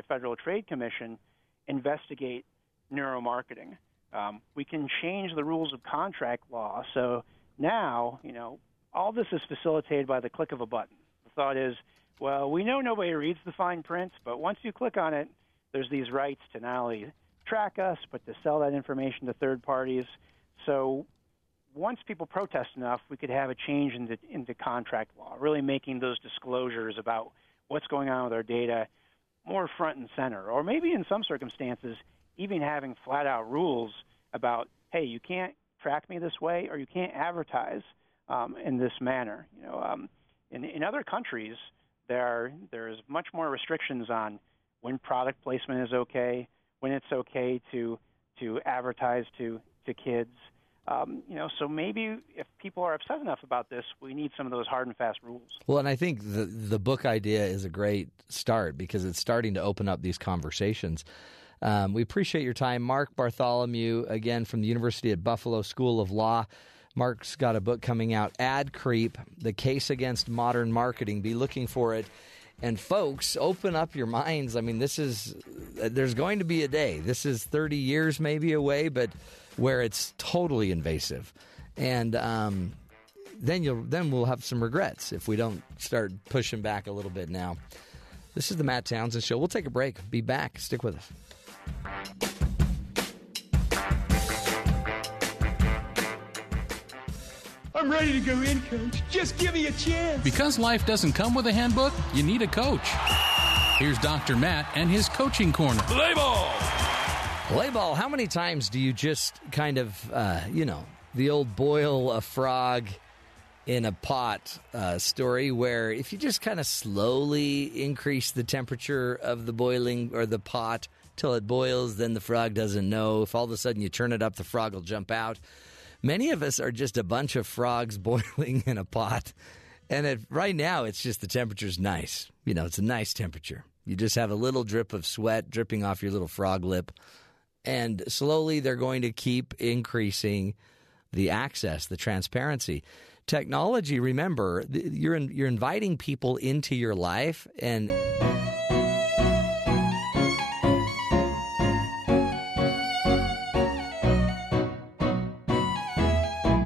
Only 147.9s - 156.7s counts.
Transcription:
147.90 148.24 C#5 medium
148.04 148.09 G#1 medium
148.10 148.15 A1 medium
148.15 148.21 A#1 medium
148.20 148.42 B1 medium
148.20 148.30 B2 medium
148.20 148.30 E3 medium
148.20 148.41 B3 medium
148.20 148.30 B3 medium
148.20 148.41 E4 medium
148.20 148.30 E4 medium
148.20 148.42 F#4 medium
148.20 148.30 F#4 medium
148.20 148.47 D#5 medium
148.46 149.68 E5 loud
148.69 148.90 B1 medium
148.69 148.79 B2 medium
148.69 148.79 E3 medium
148.69 148.90 B3 medium
148.69 148.79 B3 medium
148.69 148.90 E4 medium
148.69 148.79 E4 medium
148.69 148.90 F#4 medium
148.69 148.79 F#4 medium
149.18 149.38 B1 medium
149.18 149.27 B2 medium
149.18 149.27 E3 medium
149.18 149.38 B3 medium
149.18 149.27 B3 medium
149.18 149.38 E4 medium
149.18 149.28 E4 medium
149.18 149.39 F#4 medium
149.18 149.28 F#4 medium
149.66 149.87 B1 medium
149.66 149.75 B2 medium
149.66 149.75 E3 medium
149.66 149.87 B3 medium
149.66 149.76 B3 medium
149.66 149.87 E4 medium
149.66 149.76 E4 medium
149.66 149.87 F#4 medium
149.66 149.76 F#4 medium
149.66 149.93 G#5 medium
149.91 150.04 A#5 medium
150.03 150.14 B5 medium
150.14 150.35 C#2 medium
150.14 150.24 C#3 medium
150.14 150.24 F3 medium
150.14 150.35 G#3 medium
150.14 150.24 G#3 medium
150.14 150.35 C#4 medium
150.14 150.24 C#4 medium
150.14 150.35 F4 medium
150.14 150.25 F4 medium
150.14 150.40 C#6 loud
150.39 150.53 G#5 medium
150.52 150.63 A#5 medium
150.63 150.84 G#1 medium
150.63 150.72 C#3 medium
150.63 150.72 F3 medium
150.63 150.83 G#3 medium
150.63 150.72 G#3 medium
150.63 150.83 C#4 medium
150.63 150.72 C#4 medium
150.63 150.83 F4 medium
150.63 150.72 F4 medium
150.63 150.88 B5 medium
150.87 151.01 C#6 medium
150.99 151.12 B5 medium
151.11 151.31 C#2 loud
151.11 151.20 C#3 medium
151.11 151.20 F3 medium
151.11 151.32 G#3 medium
151.11 151.21 G#3 medium
151.11 151.32 C#4 medium
151.11 151.21 C#4 medium
151.11 151.32 F4 medium
151.11 151.21 F4 medium
151.11 152.07 A#5 medium
151.59 151.80 G#1 medium
151.59 151.68 C#3 medium
151.59 151.69 F3 medium
151.59 151.80 G#3 medium
151.59 151.68 G#3 medium
151.59 151.80 C#4 medium
151.59 151.69 C#4 medium
151.59 151.80 F4 medium
151.59 151.69 F4 medium
152.07 152.28 F#1 medium
152.07 152.17 C#3 medium
152.07 152.17 F#3 medium
152.07 152.28 A#3 medium
152.07 152.17 A#3 medium
152.07 152.28 C#4 medium
152.07 152.17 C#4 medium
152.07 152.28 F#4 medium
152.07 152.17 F#4 loud
152.07 152.34 G#5 medium
152.33 153.57 F#5 loud
152.56 152.77 C#2 medium
152.56 152.65 C#3 medium
152.56 152.66 F#3 medium
152.56 152.77 A#3 medium
152.56 152.66 A#3 medium
152.56 152.77 C#4 medium
152.56 152.66 C#4 medium
152.56 152.77 F#4 medium
152.56 152.66 F#4 medium
153.05 153.25 F#1 medium
153.05 153.14 C#3 medium
153.05 153.14 F#3 medium
153.05 153.25 A#3 medium
153.05 153.14 A#3 medium
153.05 153.25 C#4 medium
153.05 153.14 C#4 medium
153.05 153.25 F#4 medium
153.05 153.14 F#4 medium
153.54 153.74 C#2 medium
153.54 153.63 C#3 medium
153.54 153.63 F#3 medium
153.54 153.74 A#3 medium
153.54 153.63 A#3 medium
153.54 153.74 C#4 medium
153.54 153.63 C#4 medium
153.54 153.74 F#4 medium
153.54 153.63 F#4 medium
153.54 153.81 A#5 medium
153.80 153.93 F#5 medium
153.92 154.06 E5 medium
154.02 154.23 B1 medium
154.02 154.11 B2 medium
154.02 154.12 F#3 medium
154.02 154.23 B3 medium
154.02 154.12 B3 medium
154.02 154.23 D#4 medium
154.02 154.12 D#4 medium
154.02 154.23 F#4 medium
154.02 154.12 F#4 medium
154.02 154.30 D#5 medium
154.28 154.52 F#5 medium
154.51 154.72 F#1 medium
154.51 154.60 B2 medium
154.51 154.60 F#3 medium
154.51 154.72 B3 medium
154.51 154.61 B3 medium
154.51 154.72 D#4 medium
154.51 154.61 D#4 medium
154.51 154.72 F#4 medium
154.51 154.61 F#4 loud
155.00 155.21 B1 medium
155.00 155.09 B2 medium
155.00 155.09 F#3 medium
155.00 155.20 B3 medium
155.00 155.09 B3 medium
155.00 155.20 D#4 medium
155.00 155.09 D#4 medium
155.00 155.20 F#4 medium
155.00 155.10 F#4 medium
155.48 155.69 F#1 medium
155.48 155.57 B2 medium
155.48 155.57 F#3 medium
155.48 155.69 B3 medium
155.48 155.58 B3 medium
155.48 155.69 D#4 medium
155.48 155.58 D#4 medium
155.48 155.69 F#4 medium
155.48 155.58 F#4 medium
155.48 155.78 B5 medium
155.76 155.91 G#5 medium
155.89 156.01 F#5 medium
155.97 156.17 E2 medium
155.97 156.06 B2 medium
155.97 156.06 E3 medium
155.97 156.06 G#3 medium
155.97 156.17 B3 medium
155.97 156.06 B3 medium
155.97 156.18 E4 medium
155.97 156.06 E4 medium
155.97 156.18 G#4 medium
155.97 156.25 E5 medium
156.24 156.47 G#5 medium
156.44 156.65 B1 medium
156.44 156.53 B2 medium
156.44 156.54 E3 medium
156.44 156.54 G#3 medium
156.44 156.65 B3 medium
156.44 156.54 B3 medium
156.44 156.54 E4 medium
156.44 156.65 E4 medium
156.44 156.65 G#4 medium

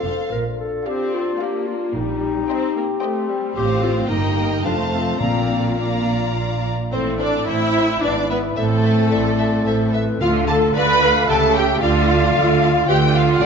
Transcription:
0.00 0.12 F1 soft
0.00 0.11 F2 soft
0.00 0.31 A4 soft
0.00 0.31 C5 soft
0.00 0.31 F5 soft
0.32 0.75 A#1 soft
0.32 0.75 A#2 soft
0.32 1.91 D4 soft
0.32 1.92 F4 soft
0.32 0.44 A#4 medium
0.60 0.88 A4 soft
0.86 1.37 C4 medium
0.86 1.16 G4 medium
0.86 1.27 D5 soft
0.86 1.27 F5 soft
1.15 1.43 F4 medium
1.41 1.95 A#3 soft
1.41 1.69 G4 medium
1.41 1.81 D5 soft
1.41 1.81 F5 soft
1.41 1.82 F5 soft
1.67 1.96 F4 medium
1.95 2.38 A#1 medium
1.95 2.38 A#2 medium
1.95 2.49 G3 soft
1.95 4.06 C4 medium
1.95 3.02 D#4 medium
1.95 3.52 G4 medium
2.49 2.75 C4 medium
2.49 2.89 C5 soft
2.49 2.89 D#5 soft
2.49 2.89 G5 soft
2.76 2.84 A#3 soft
3.02 3.29 A3 soft
3.02 3.42 C5 medium
3.02 3.42 D#5 medium
3.02 3.42 G5 medium
3.29 3.56 G3 soft
3.56 4.05 A1 medium
3.56 4.06 A2 medium
3.56 4.09 C4 medium
3.56 4.06 F4 medium
3.56 3.85 G4 medium
3.56 4.06 C5 soft
3.56 4.06 F5 medium
3.83 4.08 F4 medium
4.09 4.64 G1 soft
4.09 4.64 G2 medium
4.09 4.63 A#3 medium
4.09 4.60 A#3 soft
4.09 4.62 D#4 medium
4.09 4.60 G4 medium
4.09 4.64 A#4 medium
4.09 4.63 D#5 soft
4.09 4.64 G5 soft
4.63 5.20 F1 soft
4.63 5.20 F2 soft
4.63 5.19 A3 soft
4.63 5.16 A3 soft
4.63 4.76 D4 medium
4.63 6.60 F4 soft
4.63 5.21 C5 soft
4.63 5.20 F5 soft
4.63 5.20 A5 soft
4.92 5.20 C4 soft
5.20 6.69 A#1 soft
5.20 6.69 A#2 soft
5.20 6.03 A#2 soft
5.20 6.64 A#3 soft
5.20 5.80 C4 medium
5.20 6.60 D4 soft
5.20 5.77 D5 soft
5.20 5.77 F5 soft
5.20 5.77 A#5 soft
5.78 6.35 A#3 soft
5.78 6.70 D5 soft
5.78 6.70 F5 soft
5.78 6.70 A#5 soft
6.92 7.41 A1 medium
6.92 7.41 A2 medium
6.92 7.18 C4 medium
6.92 7.99 C4 soft
6.92 10.17 E4 soft
6.92 7.44 A4 soft
6.92 7.00 C5 medium
6.92 6.99 C5 medium
6.92 7.01 C5 soft
7.19 7.47 D4 medium
7.19 7.27 C5 soft
7.19 7.47 D5 medium
7.47 7.96 A1 medium
7.47 7.96 A2 soft
7.47 8.02 E4 medium
7.47 7.56 C5 soft
7.47 8.02 C5 medium
7.47 8.02 E5 medium
7.76 7.84 C5 soft
8.02 8.50 G#1 soft
8.02 8.50 G#2 medium
8.02 8.57 B3 soft
8.02 8.30 D4 medium
8.02 8.58 B4 soft
8.02 8.29 D5 medium
8.02 8.10 E5 soft
8.29 8.38 B3 medium
8.29 8.56 B4 medium
8.29 8.38 B4 soft
8.29 8.38 E5 soft
8.56 9.05 A1 medium
8.56 9.05 A2 medium
8.56 9.91 A3 medium
8.56 10.18 C4 medium
8.56 9.91 A4 medium
8.56 9.92 A4 medium
8.56 9.13 C5 medium
8.56 8.64 E5 soft
8.85 8.93 E5 soft
9.11 9.60 A1 medium
9.11 9.60 A2 medium
9.11 9.69 D5 medium
9.11 9.20 E5 soft
9.39 9.47 E5 soft
9.66 10.14 A1 medium
9.66 10.15 A2 medium
9.66 9.95 C5 soft
9.66 9.75 E5 soft
9.93 10.23 B4 medium
9.93 10.02 E5 soft
10.20 10.68 D2 medium
10.20 10.98 D3 medium
10.20 10.69 D3 medium
10.20 13.24 A3 medium
10.20 10.46 F4 medium
10.20 11.27 F4 medium
10.20 10.76 A4 medium
10.20 10.29 F5 medium
10.20 10.46 F5 medium
10.20 10.30 F5 medium
10.48 10.75 A4 medium
10.48 10.57 F5 soft
10.48 10.56 A5 medium
10.48 10.75 A5 medium
10.75 11.22 D2 medium
10.75 11.22 D3 medium
10.75 11.28 B4 medium
10.75 11.03 D5 medium
10.75 10.85 F5 medium
10.75 11.28 B5 medium
11.02 11.30 F5 medium
11.02 11.11 F5 soft
11.28 11.75 C#2 medium
11.28 11.75 C#3 medium
11.28 11.82 G4 medium
11.28 11.54 A4 medium
11.28 11.81 E5 medium
11.28 11.38 G5 medium
11.28 11.55 A5 medium
11.55 11.82 G4 medium
11.55 11.81 G5 medium
11.55 11.65 G5 soft
11.81 12.29 D2 medium
11.81 12.29 D3 medium
11.81 12.86 F4 medium
11.81 13.24 F4 medium
11.81 12.90 D5 medium
11.81 12.86 F5 medium
11.81 12.89 F5 medium
11.81 11.91 F5 medium
12.10 12.18 F5 soft
12.35 12.82 D2 medium
12.35 12.82 D3 medium
12.35 12.44 F5 medium
12.63 12.71 F5 medium
12.88 13.35 D2 medium
12.88 13.35 D3 medium
12.88 12.97 G4 medium
12.88 13.23 B4 medium
12.88 12.97 F5 medium
12.88 13.14 G5 medium
12.88 13.15 G5 medium
13.15 13.41 F4 medium
13.15 13.23 F5 soft
13.15 13.41 F5 medium
13.15 13.42 F5 medium
13.41 13.45 A1 medium
13.41 13.45 A2 medium
13.41 13.45 C4 medium
13.41 13.45 D4 medium
13.41 13.45 F#4 medium
13.41 13.45 D5 medium
13.41 13.45 F#5 medium

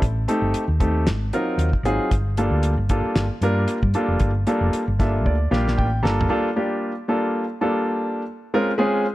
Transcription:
0.02 0.26 A1 loud
0.02 kick medium
0.02 closed hi-hat medium
0.28 0.63 A3 medium
0.28 0.63 C4 medium
0.28 0.63 D#4 medium
0.28 0.63 G4 medium
0.28 0.63 A4 medium
0.28 closed hi-hat medium
0.42 0.53 G1 medium
0.54 muted fingered electric bass stroke soft
0.54 closed hi-hat medium
0.68 1.08 D#2 medium
0.80 1.07 A3 medium
0.80 1.06 C4 medium
0.80 1.07 D#4 medium
0.80 1.07 G4 medium
0.80 1.06 A4 medium
0.80 kick medium
0.80 closed hi-hat medium
1.06 1.30 G#1 medium
1.06 snare medium
1.06 closed hi-hat medium
1.33 1.68 F#3 medium
1.33 1.68 C4 medium
1.33 1.68 D#4 medium
1.33 1.68 F4 medium
1.33 1.68 A#4 medium
1.33 closed hi-hat medium
1.58 1.71 D#2 medium
1.58 closed hi-hat medium
1.73 kick medium
1.83 1.97 G#1 medium
1.83 2.11 F#3 medium
1.83 2.11 C4 medium
1.83 2.11 D#4 medium
1.83 2.11 F4 medium
1.83 2.12 G#4 medium
1.83 closed hi-hat medium
2.11 2.48 G1 medium
2.11 kick loud
2.11 closed hi-hat medium
2.37 2.73 G3 medium
2.37 2.72 A#3 medium
2.37 2.73 D4 medium
2.37 2.73 F4 medium
2.37 2.73 A4 medium
2.37 closed hi-hat medium
2.51 2.75 D2 medium
2.63 closed hi-hat medium
2.78 3.02 G1 medium
2.89 3.25 G3 medium
2.89 3.25 A#3 medium
2.89 3.25 D4 medium
2.89 3.25 F4 medium
2.89 3.25 A4 medium
2.89 kick medium
2.89 closed hi-hat medium
3.15 3.29 G1 medium
3.15 snare loud
3.15 closed hi-hat medium
3.41 3.65 G2 medium
3.41 3.77 G3 medium
3.41 3.77 A#3 medium
3.41 3.77 D4 medium
3.41 3.77 F4 medium
3.41 3.78 A#4 medium
3.41 closed hi-hat soft
3.68 closed hi-hat medium
3.83 3.93 G2 medium
3.83 kick medium
3.94 4.30 G3 medium
3.94 4.30 A#3 medium
3.94 4.30 D4 medium
3.94 4.30 F4 medium
3.94 4.30 A4 medium
3.94 closed hi-hat soft
4.08 4.19 F1 medium
4.19 4.44 G1 medium
4.19 kick loud
4.19 closed hi-hat medium
4.47 4.82 G3 medium
4.47 4.82 A#3 medium
4.47 4.82 D4 medium
4.47 4.82 F4 medium
4.47 4.82 A4 medium
4.47 closed hi-hat medium
4.61 4.72 F1 medium
4.73 closed hi-hat medium
4.88 5.26 G1 medium
4.99 5.34 G3 medium
4.99 5.34 A#3 medium
4.99 5.34 D4 medium
4.99 5.34 F4 medium
4.99 5.34 A4 medium
4.99 5.24 E5 medium
4.99 kick medium
4.99 snare soft
4.99 closed hi-hat medium
5.26 5.49 D2 medium
5.26 5.50 D5 medium
5.26 kick medium
5.51 5.75 A#1 medium
5.51 5.86 G3 medium
5.51 5.86 A#3 medium
5.51 5.86 D4 medium
5.51 5.86 F4 medium
5.51 5.87 G4 medium
5.51 5.76 F5 medium
5.51 snare medium
5.68 snare medium
5.78 6.02 A1 medium
5.78 6.02 G5 medium
5.78 kick medium
6.03 6.27 G1 medium
6.03 6.28 G3 medium
6.03 6.27 A#3 medium
6.03 6.28 D4 medium
6.03 6.28 F4 medium
6.03 6.28 A4 medium
6.03 6.28 A#5 medium
6.03 snare medium
6.21 floor tom medium
6.29 6.48 G3 medium
6.29 6.48 A#3 medium
6.29 6.48 D4 medium
6.29 6.48 F4 medium
6.29 6.48 A4 medium
6.56 6.91 G3 medium
6.56 6.91 A#3 medium
6.56 6.91 D4 medium
6.56 6.91 F4 medium
6.56 6.91 G4 medium
7.08 7.43 G3 medium
7.08 7.44 A#3 medium
7.08 7.44 D4 medium
7.08 7.44 F4 medium
7.08 7.44 A4 medium
7.61 8.22 G3 medium
7.61 8.22 A#3 medium
7.61 8.22 D4 medium
7.61 8.22 F4 medium
7.61 8.22 A4 medium
8.54 8.70 G#3 medium
8.54 8.70 C4 medium
8.54 8.70 C#4 medium
8.54 8.70 F4 medium
8.54 8.70 A#4 medium
8.78 9.05 G#3 medium
8.78 9.05 C4 medium
8.78 9.05 C#4 medium
8.78 9.05 F4 medium
8.78 9.05 G#4 medium

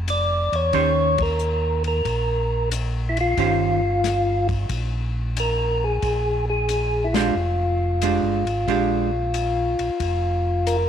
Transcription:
0.00 0.49 F1 medium
0.08 0.56 D5 medium
0.08 hi-hat pedal medium
0.08 ride medium
0.52 0.72 E2 medium
0.52 1.22 C#5 loud
0.52 ride soft
0.73 2.02 D#2 medium
0.73 1.14 D#3 medium
0.73 1.15 C#4 medium
0.73 1.15 G4 medium
0.73 1.15 C5 medium
0.73 kick soft
0.73 ride soft
1.18 1.83 A#4 medium
1.18 kick medium
1.18 ride medium
1.39 hi-hat pedal medium
1.84 2.69 A#4 medium
1.84 ride soft
2.05 3.34 A#1 medium
2.05 kick soft
2.05 ride soft
2.71 hi-hat pedal medium
2.71 ride medium
3.09 3.18 E4 medium
3.17 4.47 F4 loud
3.17 ride soft
3.37 4.66 G1 medium
3.37 3.79 D#3 medium
3.37 3.80 C#4 medium
3.37 3.79 G4 medium
3.37 3.80 C5 medium
3.37 kick soft
3.37 ride medium
4.04 snare soft
4.04 hi-hat pedal medium
4.04 ride medium
4.49 kick soft
4.49 ride soft
4.69 5.98 A#1 medium
4.69 kick soft
4.69 ride medium
5.37 5.85 A#4 medium
5.37 hi-hat pedal soft
5.37 ride medium
5.84 6.45 G#4 medium
6.02 7.31 A#1 medium
6.02 kick soft
6.02 ride soft
6.50 7.07 G#4 medium
6.69 hi-hat pedal soft
6.69 ride medium
7.04 7.14 E4 medium
7.13 7.34 G#3 medium
7.13 7.34 D4 medium
7.13 10.77 F4 medium
7.13 7.34 G4 medium
7.13 snare medium
7.13 ride medium
7.35 8.20 F1 medium
8.02 8.43 G#3 medium
8.02 8.44 D4 medium
8.02 8.44 G4 medium
8.02 hi-hat pedal medium
8.02 ride medium
8.23 8.44 G1 medium
8.45 8.66 G#1 medium
8.45 ride soft
8.68 9.76 A#1 medium
8.68 9.09 G#3 medium
8.68 9.10 D4 medium
8.68 9.10 G4 medium
8.68 kick soft
8.68 ride soft
9.34 hi-hat pedal soft
9.34 ride medium
9.79 9.90 A#1 soft
9.79 ride soft
10.00 10.89 F1 medium
10.00 kick soft
10.00 ride medium
10.67 10.89 A#4 medium
10.67 hi-hat pedal soft
10.67 ride medium

